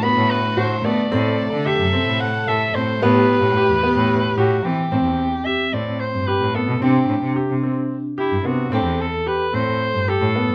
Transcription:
0.00 1.09 D3 medium
0.00 2.98 A3 medium
0.00 0.34 B3 medium
0.00 1.08 F#4 medium
0.00 1.09 F#4 medium
0.00 0.32 B5 loud
0.17 0.37 A2 medium
0.30 0.59 B4 medium
0.57 0.78 A2 medium
0.57 0.73 F#4 medium
0.57 0.86 C5 medium
0.84 0.95 A3 medium
0.84 1.00 B3 medium
0.84 1.67 D5 medium
1.11 1.43 A2 loud
1.11 3.00 C3 medium
1.11 1.43 C4 medium
1.11 2.99 A4 medium
1.11 2.98 A4 loud
1.54 1.74 D3 medium
1.66 1.82 G4 medium
1.66 2.21 E5 medium
1.80 2.01 F#2 medium
1.93 2.25 C4 medium
2.07 2.28 A2 medium
2.20 2.50 F#5 medium
2.47 2.68 A2 medium
2.47 2.64 A4 medium
2.47 2.77 E5 medium
2.75 2.85 A2 medium
2.75 2.91 C4 medium
2.75 3.02 C5 medium
3.01 3.33 A2 loud
3.01 4.90 B2 medium
3.01 4.90 A3 medium
3.01 3.34 B3 loud
3.01 4.61 G4 medium
3.01 4.90 G4 medium
3.01 4.34 B4 medium
3.42 3.53 A2 medium
3.57 3.72 G4 medium
3.69 3.80 E2 medium
3.83 4.15 B3 medium
3.96 4.17 A2 medium
4.37 4.58 A2 medium
4.37 4.66 F#4 medium
4.37 4.53 G4 medium
4.64 4.75 E3 medium
4.64 4.81 C4 medium
4.64 5.47 G4 medium
4.92 5.02 A2 medium
4.92 6.88 C4 medium
4.92 5.24 C4 medium
5.05 5.26 E2 medium
5.46 5.62 G4 medium
5.46 5.75 E5 medium
5.73 5.94 A2 medium
5.73 6.05 C4 medium
5.73 6.01 D5 medium
6.00 6.29 C5 medium
6.14 6.25 G2 medium
6.27 6.44 G4 medium
6.27 6.56 B4 medium
6.41 6.52 A2 medium
6.55 6.71 B3 medium
6.55 6.82 A4 medium
6.68 6.79 B2 medium
6.82 7.03 C3 medium
6.82 7.14 C4 medium
6.82 8.78 D4 medium
6.82 7.33 G4 medium
7.08 7.19 A2 medium
7.22 7.33 C3 medium
7.36 7.52 G4 medium
7.50 7.71 C3 medium
7.63 7.95 C4 medium
8.18 8.48 E4 medium
8.18 8.34 G4 medium
8.32 8.42 G2 medium
8.45 8.66 C3 medium
8.45 8.61 B3 medium
8.45 8.73 F#4 medium
8.72 8.83 A2 loud
8.72 9.04 C4 medium
8.72 9.03 G4 medium
8.72 10.55 A4 loud
8.86 9.07 E2 medium
9.01 9.29 A4 medium
9.26 9.42 G4 medium
9.26 9.56 B4 medium
9.53 9.74 A2 medium
9.53 9.85 C4 medium
9.53 10.10 C5 loud
9.94 10.05 G2 medium
10.08 10.24 G4 medium
10.08 10.55 A4 medium
10.22 10.32 A2 medium
10.36 10.51 B3 medium
10.48 10.55 G2 medium

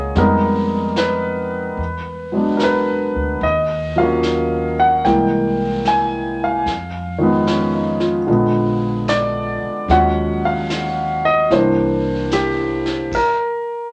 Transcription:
0.00 0.11 C#2 medium
0.00 0.16 F3 soft
0.00 0.15 G#3 soft
0.00 0.17 A#3 soft
0.00 0.17 C#4 soft
0.00 0.20 G#4 medium
0.00 0.18 C#5 medium
0.00 0.18 D#5 medium
0.15 1.74 F2 medium
0.15 1.79 G3 soft
0.15 1.79 G#3 soft
0.15 1.79 B3 soft
0.15 1.80 D#4 soft
0.15 1.01 A#4 medium
0.15 brush sweep soft
0.15 snare soft
0.96 2.52 B4 medium
0.96 snare soft
0.96 hi-hat pedal soft
1.77 3.11 E2 medium
1.77 brush sweep soft
2.32 3.42 F#3 soft
2.32 3.43 G#3 soft
2.32 3.43 B3 soft
2.37 3.44 D4 soft
2.57 2.61 A#4 soft
2.57 snare soft
2.57 hi-hat pedal soft
2.63 3.40 B4 medium
3.15 3.40 D2 soft
3.41 5.00 D#2 medium
3.41 3.99 D#5 medium
3.41 brush sweep soft
3.96 5.05 F3 soft
3.96 5.05 F#3 soft
3.96 5.05 A#3 soft
3.96 4.75 F5 medium
4.02 5.07 C#4 soft
4.23 snare soft
4.23 hi-hat pedal soft
4.80 5.07 F#5 medium
5.05 6.63 C2 medium
5.05 6.67 E3 soft
5.05 6.67 G3 soft
5.05 6.68 G#3 soft
5.05 6.68 A#3 soft
5.05 5.88 G5 medium
5.05 brush sweep soft
5.05 snare soft
5.85 6.37 G#5 medium
5.85 snare soft
5.85 hi-hat pedal soft
6.44 8.80 F5 medium
6.66 8.23 F2 medium
6.66 brush sweep soft
6.66 snare soft
7.18 8.26 D#3 soft
7.18 8.26 F3 soft
7.18 8.28 G#3 soft
7.24 8.29 B3 medium
7.47 7.97 C#4 soft
7.47 snare soft
7.47 hi-hat pedal soft
7.74 8.16 D#4 soft
8.00 8.42 F4 soft
8.00 snare soft
8.27 9.59 A#1 medium
8.27 9.89 D3 soft
8.27 9.89 F3 soft
8.27 9.89 G#3 soft
8.27 brush sweep soft
8.31 9.91 B3 soft
9.08 9.92 D5 medium
9.08 snare soft
9.08 hi-hat pedal soft
9.63 muted upright bass stroke soft
9.88 11.46 D#2 medium
9.88 11.51 F3 soft
9.88 11.51 F#3 soft
9.88 11.51 G#3 soft
9.88 11.52 C#4 soft
9.88 10.40 F#5 medium
9.88 brush sweep soft
9.88 snare soft
10.45 11.21 F5 medium
10.70 snare soft
10.70 hi-hat pedal soft
11.25 11.49 D#5 medium
11.50 13.08 C2 medium
11.50 13.12 E3 soft
11.50 13.12 G3 soft
11.50 13.12 A#3 soft
11.50 13.13 D4 soft
11.50 12.34 C5 medium
11.50 brush sweep soft
11.50 snare soft
12.31 13.15 G4 medium
12.31 snare soft
12.31 hi-hat pedal soft
12.85 snare soft
13.12 13.91 A#4 medium
13.12 kick medium
13.12 crash soft

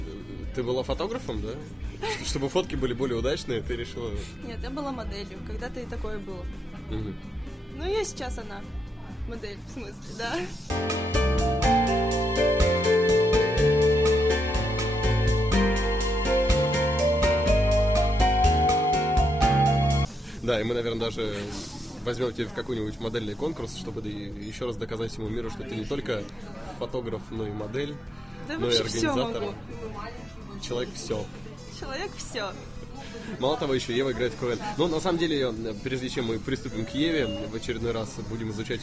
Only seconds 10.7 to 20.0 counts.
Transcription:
10.70 11.15 F2 loud
10.70 11.60 F3 medium
10.70 11.61 A3 medium
10.70 11.09 D#4 medium
10.70 11.60 D#4 medium
10.70 11.60 G4 medium
10.70 11.10 A4 medium
10.70 11.10 D5 medium
10.70 11.61 D5 medium
10.70 10.86 G5 medium
10.90 cross-stick medium
10.90 closed hi-hat soft
11.14 11.59 C2 medium
11.14 11.59 D#4 medium
11.14 11.59 A4 medium
11.14 11.59 D5 medium
11.14 closed hi-hat soft
11.38 11.62 F5 medium
11.38 kick medium
11.38 closed hi-hat soft
11.62 12.56 A#1 medium
11.62 12.57 A#3 medium
11.62 12.31 D4 medium
11.62 12.32 A4 medium
11.62 13.55 C5 medium
11.62 12.32 C5 medium
11.62 15.48 D5 medium
11.62 11.88 G5 loud
11.62 15.47 A5 medium
11.62 13.55 C6 medium
11.62 kick soft
11.62 cross-stick medium
11.62 closed hi-hat medium
11.87 13.59 G4 medium
11.87 12.37 F5 medium
11.87 closed hi-hat soft
12.11 13.56 C5 soft
12.11 closed hi-hat soft
12.35 12.80 D4 medium
12.35 12.81 A4 medium
12.35 12.81 C5 medium
12.35 12.59 D5 medium
12.35 closed hi-hat soft
12.60 13.10 F2 medium
12.60 13.55 F3 medium
12.60 12.73 C5 medium
12.60 kick medium
12.60 cross-stick medium
12.60 closed hi-hat medium
12.84 13.29 D4 medium
12.84 13.29 A4 medium
12.84 13.34 A4 medium
12.84 13.29 C5 medium
12.84 closed hi-hat soft
13.09 13.57 A1 medium
13.09 13.78 D5 medium
13.09 closed hi-hat soft
13.33 14.26 C4 medium
13.33 14.26 F#4 medium
13.33 14.27 A4 medium
13.33 13.59 A#4 medium
13.33 kick medium
13.33 cross-stick medium
13.33 closed hi-hat soft
13.57 14.50 D2 medium
13.57 14.52 D3 medium
13.57 13.82 A4 medium
13.57 15.29 C5 soft
13.57 15.50 F#5 medium
13.57 19.37 C6 medium
13.57 kick medium
13.57 closed hi-hat medium
13.81 14.28 A4 medium
13.81 closed hi-hat soft
14.05 cross-stick medium
14.05 closed hi-hat soft
14.29 14.99 C4 medium
14.29 14.99 F#4 medium
14.29 14.99 A4 medium
14.29 closed hi-hat soft
14.54 14.99 A1 medium
14.54 15.49 A2 medium
14.54 kick medium
14.54 closed hi-hat medium
14.78 cross-stick medium
14.78 closed hi-hat soft
15.03 15.51 A1 medium
15.03 15.34 C4 medium
15.03 15.34 F#4 medium
15.03 15.35 A4 medium
15.03 closed hi-hat soft
15.27 kick medium
15.27 closed hi-hat soft
15.51 16.45 G1 loud
15.51 16.47 G3 medium
15.51 16.21 C4 medium
15.51 16.21 F4 medium
15.51 20.05 A#4 medium
15.51 16.21 A#4 medium
15.51 17.44 F5 medium
15.51 17.44 A5 medium
15.51 kick medium
15.51 cross-stick medium
15.51 closed hi-hat medium
15.56 16.28 A#4 medium
15.76 closed hi-hat soft
16.00 17.67 A#4 soft
16.00 closed hi-hat soft
16.25 16.69 C4 medium
16.25 16.69 F4 medium
16.25 16.69 A#4 medium
16.25 17.01 C5 medium
16.25 closed hi-hat soft
16.49 16.98 D2 medium
16.49 17.43 D3 medium
16.49 kick medium
16.49 cross-stick medium
16.49 closed hi-hat medium
16.73 17.18 C4 medium
16.73 17.18 F4 medium
16.73 17.18 A#4 medium
16.73 closed hi-hat soft
16.98 17.48 D#2 medium
16.98 17.48 D5 medium
16.98 closed hi-hat soft
17.22 18.15 C4 medium
17.22 18.15 F#4 medium
17.22 18.16 A#4 medium
17.22 kick medium
17.22 cross-stick medium
17.22 closed hi-hat soft
17.46 18.39 G#1 medium
17.46 18.41 G#3 medium
17.46 17.97 D#5 loud
17.46 19.39 F#5 medium
17.46 19.38 G#5 medium
17.46 kick medium
17.46 closed hi-hat medium
17.71 closed hi-hat soft
17.95 18.07 F5 medium
17.95 cross-stick medium
17.95 closed hi-hat soft
18.19 18.88 C4 medium
18.19 18.88 F#4 medium
18.19 18.89 A#4 medium
18.19 19.20 F#5 loud
18.19 kick soft
18.19 closed hi-hat soft
18.44 18.66 D#2 medium
18.44 19.38 D#3 medium
18.44 19.61 G#4 medium
18.44 kick medium
18.44 closed hi-hat medium
18.69 18.90 F2 medium
18.69 cross-stick medium
18.69 closed hi-hat soft
18.93 19.14 D#2 medium
18.93 19.24 C4 medium
18.93 19.24 F#4 medium
18.93 19.24 A#4 medium
18.93 closed hi-hat soft
19.17 19.43 D2 medium
19.17 19.42 F5 medium
19.17 kick medium
19.17 closed hi-hat soft
19.41 20.05 C#2 medium
19.41 20.05 C#3 medium
19.41 20.05 A#3 medium
19.41 20.05 D#4 medium
19.41 20.05 F4 medium
19.41 20.05 D#5 medium
19.41 20.05 F5 medium
19.41 19.65 G5 loud
19.41 20.05 C#6 medium
19.41 kick medium
19.41 cross-stick medium
19.41 closed hi-hat medium
19.66 20.05 F5 medium
19.66 closed hi-hat soft
19.90 closed hi-hat soft

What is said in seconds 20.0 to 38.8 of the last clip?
Да, и мы, наверное, даже возьмем тебя в какой-нибудь модельный конкурс, чтобы еще раз доказать всему миру, что ты не только фотограф, но и модель, Да ну и вообще все организатор. могу. Человек все. Человек все. Мало того, еще Ева играет в КВН. Но на самом деле, прежде чем мы приступим к Еве, в очередной раз будем изучать